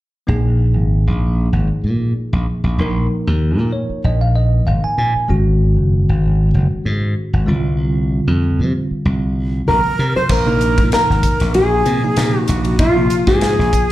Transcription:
0.27 A#1 F3 A#3 D#4 G#4
0.76 G#1
1.07 A#1
1.53 G#1
1.70 muted slap bass stroke
1.84 A#2
2.33 A#1
2.64 A#1
2.78 A#1 F3 A#3 D#4 A#4
3.27 D#2
3.58 A#2
3.73 C#5
3.90 muted slap bass stroke
4.04 A#1 D#5
4.21 F5
4.36 D#5
4.67 G#1 F5
4.84 G#5, muted slap bass stroke
4.98 A#2 G#5
5.15 muted slap bass stroke
5.28 G#1 D#3 G#3 C#4 F#4
5.77 F#1
6.09 G#1
6.54 F#1
6.85 G#2
7.33 G#1
7.46 C2 D3 G3 C4 F4
8.27 F2
8.59 C3
8.91 muted slap bass stroke
9.05 C2
9.68 A#1 A#4
9.99 C3
10.16 C5, muted slap bass stroke
10.29 A#1 A#4, kick, crash
10.46 C3 F3 A#3 D#4
10.61 hi-hat pedal, ride
10.78 A#2, kick, ride
10.92 A#4, snare, ride
11.10 G#1, snare
11.23 kick, hi-hat pedal, ride
11.40 A#1, snare, ride
11.54 G#4, ride
11.85 A#2 C3 F3 A#3 C4, hi-hat pedal, ride
12.03 C3 F3 A#3 D#4
12.16 A#2 C3 F3 A#3 D#4, snare, ride
12.39 F#4
12.43 F#4
12.48 A#1, hi-hat pedal, ride
12.65 ride
12.79 A#1 F4, kick, ride
12.97 C3 F3 A#3 F4
13.10 hi-hat pedal, ride
13.27 G#2 G#4, kick, snare
13.41 snare, ride
13.59 A#1, snare
13.73 kick, hi-hat pedal, ride

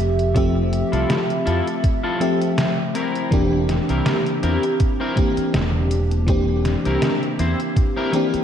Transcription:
Already playing: F1 F3 A3 C4 G4 E5
0.19 closed hi-hat
0.35 F3 A3 C4 G4 E5, muted clean electric guitar stroke, kick, closed hi-hat
0.55 muted clean electric guitar stroke
0.72 muted clean electric guitar stroke, closed hi-hat
0.92 C2 E4 F4 A4, closed hi-hat
1.10 snare, closed hi-hat
1.30 closed hi-hat
1.46 F2 E4 F4 A4, closed hi-hat
1.67 closed hi-hat
1.83 muted clean electric guitar stroke, kick, closed hi-hat
2.03 E4 F4 A4
2.20 F3 A3 C4 G4 E5, closed hi-hat
2.41 muted clean electric guitar stroke, closed hi-hat
2.58 snare, closed hi-hat
2.95 C4 E4 A#4, closed hi-hat
3.15 closed hi-hat
3.31 E1 E3 A#3 C4 D4 G4, kick, closed hi-hat
3.52 muted clean electric guitar stroke
3.69 muted clean electric guitar stroke, snare, closed hi-hat
3.89 C2 C4 E4 A#4, closed hi-hat
4.06 snare, closed hi-hat
4.26 closed hi-hat
4.43 E2 C4 E4 A#4, closed hi-hat
4.63 closed hi-hat
4.80 muted clean electric guitar stroke, kick, closed hi-hat
5.00 C4 E4 A#4
5.15 E3 A#3 C4 D4 G4, kick, closed hi-hat
5.37 muted clean electric guitar stroke, muted fretless electric bass stroke, closed hi-hat
5.54 E1, snare, closed hi-hat
5.91 closed hi-hat
6.11 closed hi-hat
6.26 E3 A#3 C4 D4 G4, muted clean electric guitar stroke, kick, closed hi-hat
6.49 muted clean electric guitar stroke
6.65 muted clean electric guitar stroke, snare, closed hi-hat
6.85 C2 C4 E4 A#4, closed hi-hat
7.02 snare, closed hi-hat
7.23 closed hi-hat
7.39 E2 C4 E4 C5, closed hi-hat
7.60 closed hi-hat
7.76 muted clean electric guitar stroke, kick, closed hi-hat
7.96 C4 E4 A#4
8.12 E3 A#3 C4 D4 G4, closed hi-hat
8.34 muted clean electric guitar stroke, muted fretless electric bass stroke, closed hi-hat

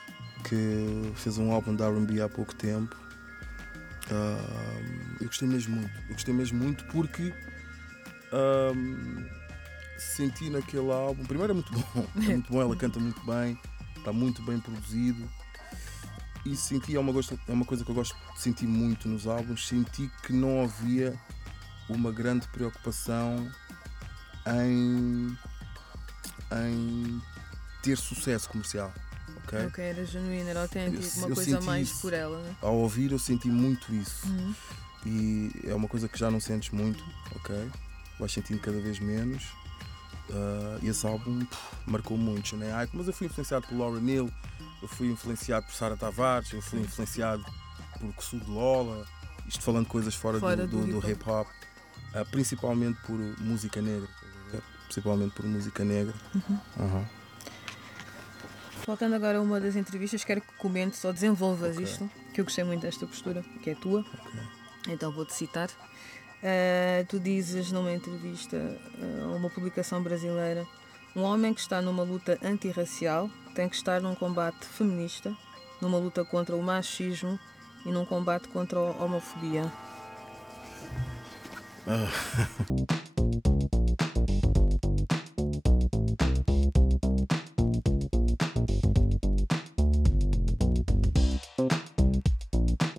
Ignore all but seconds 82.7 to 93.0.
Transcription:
Already playing: C2
82.78 closed hi-hat
82.90 snare, clap, closed hi-hat
83.06 closed hi-hat
83.18 A#1, kick, closed hi-hat
83.33 closed hi-hat
83.45 C#2, kick, closed hi-hat
83.61 closed hi-hat
83.73 A#1, closed hi-hat
83.88 closed hi-hat
84.00 snare, clap, closed hi-hat
84.15 A#1, closed hi-hat
84.28 G1, open hi-hat
84.43 G#1, kick, closed hi-hat
84.55 G1, kick, closed hi-hat
84.71 closed hi-hat
84.83 G1, closed hi-hat
84.98 closed hi-hat
85.11 snare, clap, closed hi-hat
85.26 closed hi-hat
85.38 D2, closed hi-hat
85.53 closed hi-hat
85.65 B1, kick, closed hi-hat
85.81 closed hi-hat
85.93 A1, closed hi-hat
86.08 closed hi-hat
86.20 C2, snare, clap, closed hi-hat
86.35 closed hi-hat
86.48 C#2, kick, open hi-hat
86.63 closed hi-hat
86.75 C2, kick, closed hi-hat
86.91 closed hi-hat
87.03 C2, closed hi-hat
87.18 closed hi-hat
87.31 snare, clap, closed hi-hat
87.47 closed hi-hat
87.58 A#1, kick, closed hi-hat
87.74 closed hi-hat
87.86 C#2, kick, closed hi-hat
88.01 closed hi-hat
88.13 A#1, closed hi-hat
88.28 closed hi-hat
88.41 snare, clap, closed hi-hat
88.56 A#1, closed hi-hat
88.68 G1, open hi-hat
88.83 G#1, kick, closed hi-hat
88.96 G1, kick, closed hi-hat
89.11 closed hi-hat
89.23 G1, closed hi-hat
89.38 closed hi-hat
89.51 snare, clap, closed hi-hat
89.66 closed hi-hat
89.78 D2, closed hi-hat
89.93 closed hi-hat
90.05 G1, kick, closed hi-hat, high tom
90.21 closed hi-hat
90.33 F1, closed hi-hat, mid tom
90.48 closed hi-hat, mid tom
90.60 B1, closed hi-hat, mid tom
90.76 closed hi-hat
90.88 G1, closed hi-hat, floor tom
91.04 closed hi-hat, floor tom
91.16 C2, kick, closed hi-hat, crash
91.31 closed hi-hat
91.43 closed hi-hat
91.58 C3, closed hi-hat
91.71 snare, clap, closed hi-hat
91.86 closed hi-hat
91.98 C2, kick, closed hi-hat
92.14 closed hi-hat
92.26 kick, closed hi-hat
92.41 closed hi-hat
92.53 A#1, closed hi-hat
92.68 closed hi-hat
92.81 snare, clap, closed hi-hat

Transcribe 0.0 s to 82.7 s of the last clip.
que fez um álbum de R&B há pouco tempo. Uh, eu gostei mesmo muito, eu gostei mesmo muito porque uh, senti naquele álbum, primeiro é muito bom, é muito bom, ela canta muito bem, está muito bem produzido e senti, é uma, é uma coisa que eu gosto de sentir muito nos álbuns, senti que não havia uma grande preocupação em, em ter sucesso comercial. Ok, okay era genuíno, era autêntico, uma eu coisa mais isso. por ela. Né? Ao ouvir, eu senti muito isso. Uhum. E é uma coisa que já não sentes muito, ok? Vais sentindo cada vez menos. Uh, e esse álbum pff, marcou muito, né? mas eu fui influenciado por Laura Neal, eu fui influenciado por Sara Tavares, eu fui influenciado por Kussu de Lola, isto falando coisas fora, fora do, do, do hip hop, uh, principalmente por música negra, principalmente por música negra. Uhum. Uhum. Voltando agora a uma das entrevistas, quero que comentes ou desenvolvas okay. isto, que eu gostei muito desta postura, que é tua. Okay. Então vou-te citar. Uh, tu dizes numa entrevista a uh, uma publicação brasileira um homem que está numa luta antirracial tem que estar num combate feminista, numa luta contra o machismo e num combate contra a homofobia. Ah,